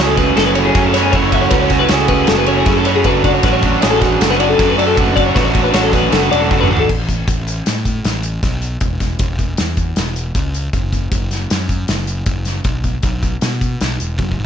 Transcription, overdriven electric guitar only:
Already playing: F#3
0.00 A3 C#4 F#4
0.35 F#3 A3 C#4 F#4
0.55 A3 C#4 F#4
0.74 F#3 A3 C#4 F#4
0.94 A3 C#4 F#4
1.13 F#3 A3 C#4 F#4
1.33 A3 C#4 F#4
1.52 F#3 A3 C#4 F#4
1.71 A3 C#4 F#4
1.90 F#3 A3 C#4 F#4
2.29 F#3 A3 C#4 F#4
2.48 A3 C#4 F#4
2.67 F#3 A3 C#4 F#4
2.86 A3 C#4 F#4
3.06 F#3 A3 D4 F#4
3.26 A3 D4 F#4
3.44 F#3 A3 D4 F#4
3.63 A3 D4 F#4
3.82 F#3 A3 D4 F#4
4.20 F#3 A3 D4 F#4
4.41 A3 D4 F#4
4.59 F#3 A3 D4 F#4
4.78 A3 D4 F#4
4.96 F#3 A3 D4 F#4
5.16 A3 D4 F#4
5.35 F#3 A3 D4 F#4
5.55 A3 D4 F#4
5.73 F#3 A3 D4 F#4
6.11 F#3 A3 D4 F#4
6.30 A3 D4 F#4
6.50 F#3 A3 D4 F#4
6.70 A3 D4 F#4

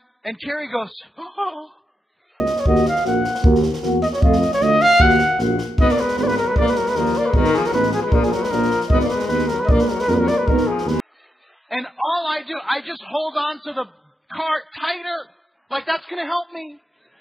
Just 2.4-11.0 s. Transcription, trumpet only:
Already playing: D#5
2.60 C#5
2.67 D#5
2.88 F5
3.07 F#5
4.03 D#5
4.13 C#5
4.22 D#5
4.53 C#5
4.63 D#5
4.82 F5
5.02 F#5
5.80 D#5
5.92 D5
6.00 B4
6.20 B4 D5
6.27 B4
6.38 A#4
6.47 B4
6.57 D5
6.68 B4
6.77 A#4
6.89 B4
6.96 A#4
7.17 D5
7.26 B4
7.35 A#4
7.55 G#4
7.66 A#4
7.74 B4
7.93 G#4
8.03 B4
8.12 A#4
8.23 G#4
8.32 A#4
8.42 B4
8.51 A#4
8.90 D#5
9.01 D5
9.09 B4
9.28 B4
9.48 A#4
9.60 B4
9.66 D5 D#5
9.80 B4
9.88 A#4
10.00 B4
10.09 A#4
10.14 B4
10.19 A#4
10.28 D5
10.37 B4 D5
10.47 A#4
10.67 G#4
10.88 B4

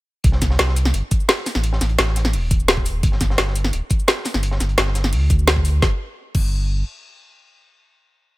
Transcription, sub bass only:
0.24 C2
0.42 C2
0.59 C2
0.94 G1
1.55 A1
1.81 A1
1.99 A1
2.33 D#1
3.03 G1
3.21 G1
3.38 G1
3.73 D1
4.34 G1
4.60 G1
4.78 G1
5.13 D2
5.82 G1
6.35 G1

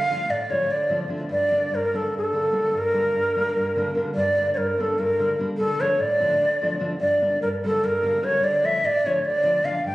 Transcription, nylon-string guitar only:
0.09 D3 F3 A3 D4
0.29 A2
0.49 D3 F3 A3 D4
0.70 D3
0.89 D3 F3 A3 D4
1.08 D3 F3 A3 D4
1.29 G2
1.51 D3 G3 A#3 D4
1.71 G2
1.93 D3 G3 A#3 D4
2.13 G2
2.33 D3 G3 A#3 D4
2.52 D3 G3 A#3 D4
2.73 G2
2.94 D3 G3 A#3 D4
3.15 G2
3.36 D3 G3 A#3 D4
3.56 G2
3.76 D3 G3 A#3 D4
3.95 D3 G3 A#3 D4
4.15 G2
4.37 D3 G3 A#3 D4
4.57 G2
4.78 D3 G3 A#3 D4
4.99 G2
5.19 D3 G3 A#3 D4
5.39 D3 G3 A#3 D4
5.60 D3
5.80 D3 F3 A3 D4
5.99 A2
6.20 D3 F3 A3 D4
6.40 D3
6.61 D3 F3 A3 D4
6.79 D3 F3 A3 D4
7.00 G2
7.21 D3 G3 A#3 D4
7.42 G2
7.64 D3 G3 A#3 D4
7.83 G2
8.02 D3 G3 A#3 D4
8.22 D3 G3 A#3 D4
8.40 D3
8.63 D3 F3 A3 D4
8.82 A2
9.04 D3 F3 A3 D4
9.25 D3
9.43 D3 F3 A3 D4
9.63 D3 F3 A3 D4
9.84 G2

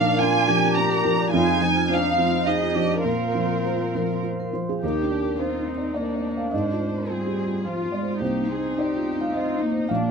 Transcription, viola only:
Already playing: D4
1.32 D#4
1.89 D#4
2.46 D#4
2.74 D4
3.04 C4
4.81 G4
5.40 D#4
5.96 D4
7.09 C4
7.65 F4
8.22 D#4
9.91 D4

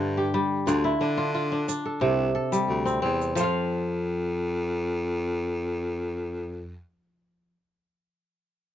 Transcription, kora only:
Already playing: G2 D3 C5 E5
0.17 G4
0.34 G3
0.67 D3 F4
0.84 E4
1.01 D4
1.17 F4
1.34 F4
1.52 D4
1.68 D4
1.85 A4
2.01 C3
2.35 A4
2.52 G3
2.85 C4
3.02 C4
3.35 F3
3.40 F4 F5

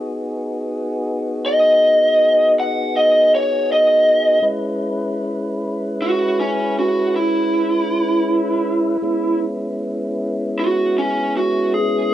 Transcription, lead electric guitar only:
1.46 D#5
2.60 F#5
2.96 D#5
3.35 C#5
3.72 D#5
6.02 F#4
6.40 C#4
6.79 F#4
7.16 E4
10.59 F#4
10.98 C#4
11.37 F#4
11.74 G#4

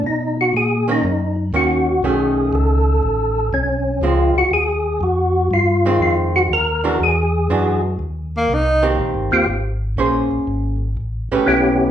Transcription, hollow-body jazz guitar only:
0.88 D#3 A#3 C#4
1.54 D#3 A#3 C#4
2.04 D#3 A3 C#4
4.03 F3 G#3 C4
5.86 D#3 G#3 C4
6.84 E3 G#3 D4 F#4
7.50 E3 G#3 D4 F#4
8.82 D#3 A#3 C4 G4
9.98 A#3 C#4 G#4 C5
11.32 A3 C#4 G4 B4

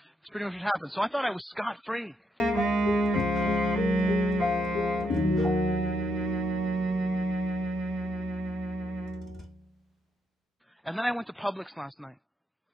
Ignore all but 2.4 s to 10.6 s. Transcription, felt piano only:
Already playing: C#2 G#3 G#4 A#4
2.56 F5
2.86 G#4
3.16 C#2
3.46 G#3
3.77 A#4
4.08 G#4
4.40 F5
4.75 G#4
5.10 D#2
5.17 D#3
5.23 F#3
5.30 F#4
5.38 A#4
5.45 F#5

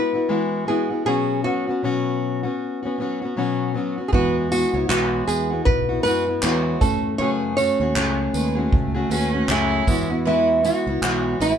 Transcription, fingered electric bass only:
4.13 E2
4.73 C#2
4.89 B1
5.28 E2
5.66 B1
6.05 F#2
6.43 E2
6.81 F#2
7.19 F#2
7.80 D#2
7.96 C#2
8.34 D#2
8.72 C#2
9.09 D#2
9.48 C#2
9.87 E2
10.87 C#2
11.02 B1
11.40 A1

